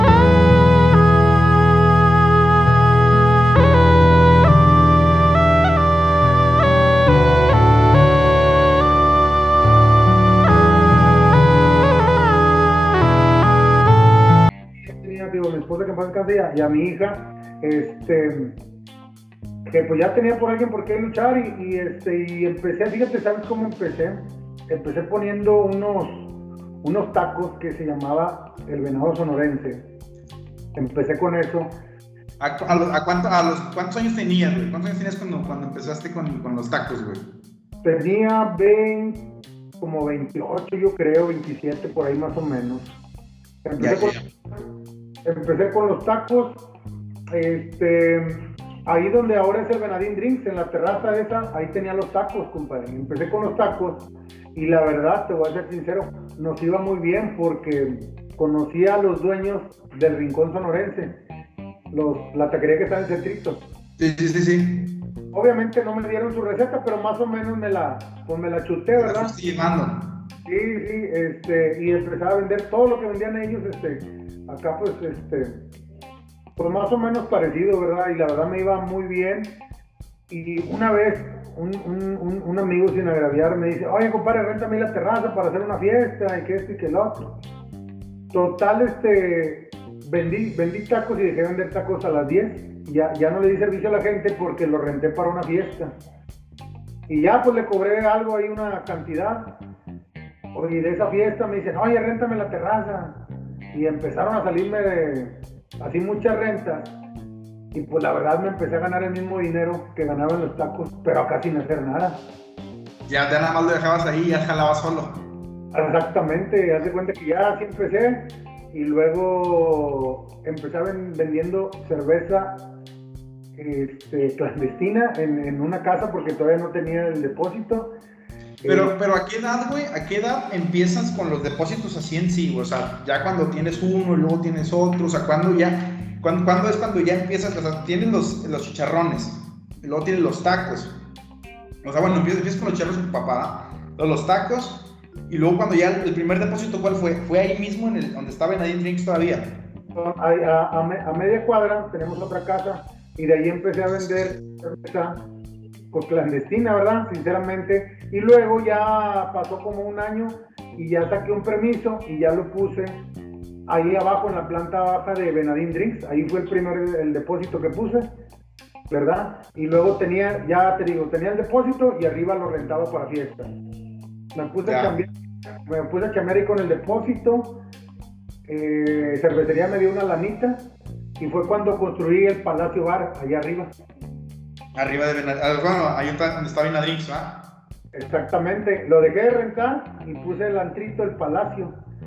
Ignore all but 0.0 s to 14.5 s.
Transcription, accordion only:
0, 0, Header, 1, 2, 480
1, 0, Start_track
1, 0, Tempo, 855920
1, 30, Time_signature, 4, 2, 24, 8
1, 990, Tempo, 895522
1, 2910, Tempo, 865801
1, 3870, Tempo, 847458
1, 8068, End_track
2, 0, Start_track
2, 0, Title_t, "Accordion"
2, 0, Program_c, 0, 21
2, 0, Note_on_c, 0, 52, 65
2, 34, Note_on_c, 0, 68, 75
2, 35, Note_on_c, 0, 59, 60
2, 1936, Note_off_c, 0, 59, 0
2, 1936, Note_off_c, 0, 68, 0
2, 1955, Note_on_c, 0, 62, 60
2, 1960, Note_on_c, 0, 67, 70
2, 3854, Note_off_c, 0, 67, 0
2, 3880, Note_on_c, 0, 66, 73
2, 5785, Note_off_c, 0, 66, 0
2, 5804, Note_on_c, 0, 68, 76
2, 7682, Note_off_c, 0, 62, 0
2, 7684, Note_off_c, 0, 52, 0
2, 7686, Note_off_c, 0, 68, 0
2, 7705, Note_on_c, 0, 61, 64
2, 7710, Note_on_c, 0, 52, 69
2, 7712, Note_on_c, 0, 69, 74
2, 8068, Note_off_c, 0, 52, 0
2, 8068, Note_off_c, 0, 61, 0
2, 8068, Note_off_c, 0, 69, 0
2, 8068, End_track
0, 0, End_of_file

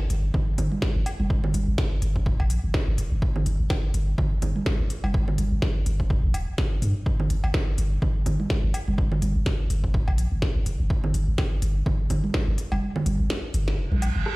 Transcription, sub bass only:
0, 0, Header, 1, 2, 480
1, 0, Start_track
1, 0, Key_signature, -2, "minor"
1, 0, Tempo, 480000
1, 1302, Time_signature, 4, 2, 24, 8
1, 14357, End_track
2, 0, Start_track
2, 0, Title_t, "Sub bass"
2, 0, Program_c, 0, 38
2, 101, Note_on_c, 0, 31, 99
2, 304, Note_off_c, 0, 31, 0
2, 581, Note_on_c, 0, 31, 84
2, 693, Note_off_c, 0, 31, 0
2, 958, Note_on_c, 0, 31, 104
2, 1043, Note_off_c, 0, 31, 0
2, 1197, Note_on_c, 0, 29, 91
2, 1283, Note_off_c, 0, 29, 0
2, 1541, Note_on_c, 0, 31, 100
2, 1653, Note_off_c, 0, 31, 0
2, 1678, Note_on_c, 0, 31, 80
2, 1763, Note_off_c, 0, 31, 0
2, 2021, Note_on_c, 0, 31, 102
2, 2261, Note_on_c, 0, 29, 98
2, 2276, Note_off_c, 0, 31, 0
2, 2373, Note_off_c, 0, 29, 0
2, 2397, Note_on_c, 0, 34, 102
2, 2589, Note_off_c, 0, 34, 0
2, 2637, Note_on_c, 0, 31, 82
2, 2723, Note_off_c, 0, 31, 0
2, 2878, Note_on_c, 0, 31, 101
2, 2963, Note_off_c, 0, 31, 0
2, 2981, Note_on_c, 0, 29, 96
2, 3093, Note_off_c, 0, 29, 0
2, 3117, Note_on_c, 0, 31, 86
2, 3203, Note_off_c, 0, 31, 0
2, 3461, Note_on_c, 0, 31, 103
2, 3573, Note_off_c, 0, 31, 0
2, 3596, Note_on_c, 0, 31, 80
2, 3682, Note_off_c, 0, 31, 0
2, 3941, Note_on_c, 0, 31, 100
2, 4144, Note_off_c, 0, 31, 0
2, 4420, Note_on_c, 0, 31, 83
2, 4533, Note_off_c, 0, 31, 0
2, 4796, Note_on_c, 0, 31, 105
2, 4882, Note_off_c, 0, 31, 0
2, 5037, Note_on_c, 0, 29, 90
2, 5122, Note_off_c, 0, 29, 0
2, 5381, Note_on_c, 0, 31, 99
2, 5493, Note_off_c, 0, 31, 0
2, 5517, Note_on_c, 0, 31, 78
2, 5603, Note_off_c, 0, 31, 0
2, 5861, Note_on_c, 0, 31, 101
2, 6102, Note_on_c, 0, 29, 98
2, 6117, Note_off_c, 0, 31, 0
2, 6214, Note_off_c, 0, 29, 0
2, 6236, Note_on_c, 0, 34, 104
2, 6334, Note_off_c, 0, 34, 0
2, 6340, Note_on_c, 0, 26, 82
2, 6453, Note_off_c, 0, 26, 0
2, 6820, Note_on_c, 0, 43, 99
2, 6932, Note_off_c, 0, 43, 0
2, 7300, Note_on_c, 0, 31, 96
2, 7412, Note_off_c, 0, 31, 0
2, 7436, Note_on_c, 0, 31, 78
2, 7522, Note_off_c, 0, 31, 0
2, 7780, Note_on_c, 0, 31, 102
2, 7984, Note_off_c, 0, 31, 0
2, 8261, Note_on_c, 0, 31, 83
2, 8373, Note_off_c, 0, 31, 0
2, 8637, Note_on_c, 0, 31, 98
2, 8723, Note_off_c, 0, 31, 0
2, 8878, Note_on_c, 0, 29, 90
2, 8963, Note_off_c, 0, 29, 0
2, 9221, Note_on_c, 0, 31, 99
2, 9333, Note_off_c, 0, 31, 0
2, 9358, Note_on_c, 0, 31, 81
2, 9443, Note_off_c, 0, 31, 0
2, 9702, Note_on_c, 0, 31, 101
2, 9941, Note_on_c, 0, 29, 97
2, 9956, Note_off_c, 0, 31, 0
2, 10053, Note_off_c, 0, 29, 0
2, 10078, Note_on_c, 0, 34, 103
2, 10269, Note_off_c, 0, 34, 0
2, 10318, Note_on_c, 0, 31, 86
2, 10403, Note_off_c, 0, 31, 0
2, 10556, Note_on_c, 0, 31, 100
2, 10642, Note_off_c, 0, 31, 0
2, 10662, Note_on_c, 0, 29, 99
2, 10774, Note_off_c, 0, 29, 0
2, 10798, Note_on_c, 0, 31, 85
2, 10883, Note_off_c, 0, 31, 0
2, 11142, Note_on_c, 0, 31, 98
2, 11254, Note_off_c, 0, 31, 0
2, 11277, Note_on_c, 0, 31, 80
2, 11363, Note_off_c, 0, 31, 0
2, 11622, Note_on_c, 0, 31, 102
2, 11824, Note_off_c, 0, 31, 0
2, 12102, Note_on_c, 0, 31, 85
2, 12214, Note_off_c, 0, 31, 0
2, 12478, Note_on_c, 0, 31, 103
2, 12563, Note_off_c, 0, 31, 0
2, 12718, Note_on_c, 0, 29, 90
2, 12803, Note_off_c, 0, 29, 0
2, 13061, Note_on_c, 0, 31, 100
2, 13173, Note_off_c, 0, 31, 0
2, 13198, Note_on_c, 0, 31, 78
2, 13283, Note_off_c, 0, 31, 0
2, 13541, Note_on_c, 0, 31, 104
2, 13781, Note_on_c, 0, 29, 98
2, 13796, Note_off_c, 0, 31, 0
2, 13893, Note_off_c, 0, 29, 0
2, 13916, Note_on_c, 0, 34, 102
2, 14108, Note_off_c, 0, 34, 0
2, 14157, Note_on_c, 0, 31, 84
2, 14243, Note_off_c, 0, 31, 0
2, 14357, End_track
0, 0, End_of_file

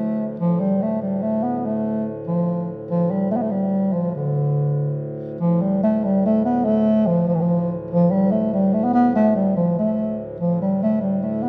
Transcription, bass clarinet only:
0, 0, Header, 1, 2, 480
1, 0, Start_track
1, 0, Tempo, 416089
1, 445, Time_signature, 6, 3, 24, 8
1, 13247, End_track
2, 0, Start_track
2, 0, Title_t, "Bass clarinet"
2, 0, Program_c, 0, 71
2, 0, Note_on_c, 0, 57, 89
2, 268, Note_off_c, 0, 57, 0
2, 458, Note_on_c, 0, 53, 83
2, 694, Note_on_c, 0, 55, 79
2, 711, Note_off_c, 0, 53, 0
2, 951, Note_on_c, 0, 57, 87
2, 968, Note_off_c, 0, 55, 0
2, 1165, Note_off_c, 0, 57, 0
2, 1172, Note_on_c, 0, 55, 73
2, 1411, Note_on_c, 0, 57, 81
2, 1428, Note_off_c, 0, 55, 0
2, 1657, Note_on_c, 0, 59, 75
2, 1675, Note_off_c, 0, 57, 0
2, 1816, Note_off_c, 0, 59, 0
2, 1816, Note_on_c, 0, 59, 58
2, 1907, Note_on_c, 0, 57, 87
2, 1924, Note_off_c, 0, 59, 0
2, 2383, Note_off_c, 0, 57, 0
2, 2623, Note_on_c, 0, 53, 75
2, 3126, Note_off_c, 0, 53, 0
2, 3352, Note_on_c, 0, 53, 88
2, 3592, Note_on_c, 0, 55, 77
2, 3609, Note_off_c, 0, 53, 0
2, 3817, Note_off_c, 0, 55, 0
2, 3824, Note_on_c, 0, 57, 79
2, 3883, Note_on_c, 0, 59, 73
2, 3900, Note_off_c, 0, 57, 0
2, 3947, Note_on_c, 0, 57, 72
2, 3964, Note_off_c, 0, 59, 0
2, 4049, Note_on_c, 0, 55, 78
2, 4066, Note_off_c, 0, 57, 0
2, 4531, Note_on_c, 0, 53, 78
2, 4548, Note_off_c, 0, 55, 0
2, 4779, Note_off_c, 0, 53, 0
2, 4792, Note_on_c, 0, 50, 75
2, 5705, Note_off_c, 0, 50, 0
2, 6240, Note_on_c, 0, 53, 93
2, 6478, Note_on_c, 0, 55, 81
2, 6496, Note_off_c, 0, 53, 0
2, 6714, Note_off_c, 0, 55, 0
2, 6730, Note_on_c, 0, 57, 96
2, 6971, Note_on_c, 0, 55, 86
2, 6988, Note_off_c, 0, 57, 0
2, 7201, Note_off_c, 0, 55, 0
2, 7219, Note_on_c, 0, 57, 96
2, 7429, Note_off_c, 0, 57, 0
2, 7446, Note_on_c, 0, 59, 95
2, 7672, Note_on_c, 0, 57, 110
2, 7689, Note_off_c, 0, 59, 0
2, 8153, Note_on_c, 0, 53, 95
2, 8170, Note_off_c, 0, 57, 0
2, 8384, Note_off_c, 0, 53, 0
2, 8391, Note_on_c, 0, 53, 91
2, 8471, Note_on_c, 0, 52, 77
2, 8488, Note_off_c, 0, 53, 0
2, 8550, Note_on_c, 0, 53, 85
2, 8567, Note_off_c, 0, 52, 0
2, 8929, Note_off_c, 0, 53, 0
2, 9125, Note_on_c, 0, 53, 102
2, 9361, Note_on_c, 0, 55, 87
2, 9378, Note_off_c, 0, 53, 0
2, 9594, Note_on_c, 0, 57, 98
2, 9611, Note_off_c, 0, 55, 0
2, 9829, Note_off_c, 0, 57, 0
2, 9846, Note_on_c, 0, 55, 89
2, 10077, Note_on_c, 0, 57, 82
2, 10094, Note_off_c, 0, 55, 0
2, 10197, Note_on_c, 0, 59, 94
2, 10214, Note_off_c, 0, 57, 0
2, 10302, Note_off_c, 0, 59, 0
2, 10309, Note_on_c, 0, 59, 98
2, 10529, Note_off_c, 0, 59, 0
2, 10565, Note_on_c, 0, 57, 95
2, 10777, Note_off_c, 0, 57, 0
2, 10796, Note_on_c, 0, 55, 80
2, 11011, Note_off_c, 0, 55, 0
2, 11034, Note_on_c, 0, 53, 78
2, 11249, Note_off_c, 0, 53, 0
2, 11293, Note_on_c, 0, 57, 78
2, 11777, Note_off_c, 0, 57, 0
2, 12004, Note_on_c, 0, 53, 89
2, 12212, Note_off_c, 0, 53, 0
2, 12249, Note_on_c, 0, 55, 73
2, 12454, Note_off_c, 0, 55, 0
2, 12489, Note_on_c, 0, 57, 90
2, 12693, Note_off_c, 0, 57, 0
2, 12709, Note_on_c, 0, 55, 76
2, 12921, Note_off_c, 0, 55, 0
2, 12952, Note_on_c, 0, 57, 79
2, 13186, Note_on_c, 0, 59, 87
2, 13203, Note_off_c, 0, 57, 0
2, 13247, Note_off_c, 0, 59, 0
2, 13247, End_track
0, 0, End_of_file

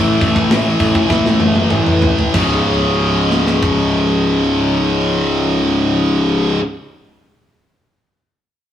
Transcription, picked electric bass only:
0, 0, Header, 1, 2, 480
1, 0, Start_track
1, 0, Key_signature, 4, "minor"
1, 0, Tempo, 588235
1, 892, Tempo, 621762
1, 1852, Tempo, 643777
1, 1853, Time_signature, 4, 2, 24, 8
1, 6614, End_track
2, 0, Start_track
2, 0, Title_t, "Picked electric bass"
2, 0, Program_c, 0, 34
2, 0, Note_on_c, 0, 33, 80
2, 135, Note_off_c, 0, 33, 0
2, 174, Note_on_c, 0, 33, 92
2, 375, Note_off_c, 0, 33, 0
2, 403, Note_on_c, 0, 33, 92
2, 611, Note_off_c, 0, 33, 0
2, 652, Note_on_c, 0, 33, 81
2, 859, Note_off_c, 0, 33, 0
2, 896, Note_on_c, 0, 33, 81
2, 1095, Note_off_c, 0, 33, 0
2, 1126, Note_on_c, 0, 30, 89
2, 1330, Note_off_c, 0, 30, 0
2, 1359, Note_on_c, 0, 33, 81
2, 1778, Note_off_c, 0, 33, 0
2, 1855, Note_on_c, 0, 25, 83
2, 4989, Note_off_c, 0, 25, 0
2, 6614, End_track
0, 0, End_of_file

